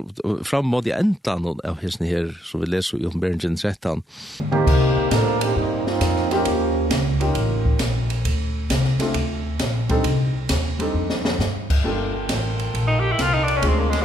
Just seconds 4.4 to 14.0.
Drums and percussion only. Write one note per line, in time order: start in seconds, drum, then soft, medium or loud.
4.52 mid tom medium
4.67 kick medium
4.67 crash medium
5.11 kick soft
5.11 snare medium
5.11 hi-hat pedal medium
5.11 ride medium
5.41 ride medium
5.56 kick soft
5.87 snare soft
6.01 kick soft
6.01 snare medium
6.01 hi-hat pedal medium
6.01 ride medium
6.16 snare soft
6.31 snare soft
6.31 ride soft
6.45 kick soft
6.45 ride medium
6.90 kick soft
6.90 snare medium
6.90 hi-hat pedal medium
6.90 ride medium
7.21 ride soft
7.35 kick soft
7.35 ride medium
7.65 kick medium
7.79 kick soft
7.79 snare medium
7.79 hi-hat pedal medium
7.79 ride medium
8.10 ride soft
8.25 kick soft
8.25 ride medium
8.70 kick soft
8.70 snare medium
8.70 hi-hat pedal medium
8.70 ride medium
8.85 snare soft
8.99 snare soft
8.99 ride soft
9.14 kick soft
9.14 ride medium
9.59 kick soft
9.59 snare medium
9.59 hi-hat pedal medium
9.59 ride medium
9.89 kick soft
9.89 ride soft
10.04 kick soft
10.04 ride medium
10.49 kick soft
10.49 snare medium
10.49 hi-hat pedal medium
10.49 ride medium
10.80 ride soft
11.10 snare medium
11.25 snare medium
11.40 snare medium
11.40 hi-hat pedal medium
11.70 kick medium
11.70 crash medium
12.29 kick soft
12.29 snare medium
12.29 hi-hat pedal medium
12.29 ride medium
12.59 ride soft
12.74 kick soft
12.74 ride soft
13.19 kick soft
13.19 snare medium
13.19 hi-hat pedal medium
13.19 ride medium
13.48 ride soft
13.63 kick soft
13.63 ride medium
13.93 snare soft
13.93 ride soft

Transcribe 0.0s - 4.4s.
fram mot i endan av hæsene her, som vi leser i oppenberingen 13,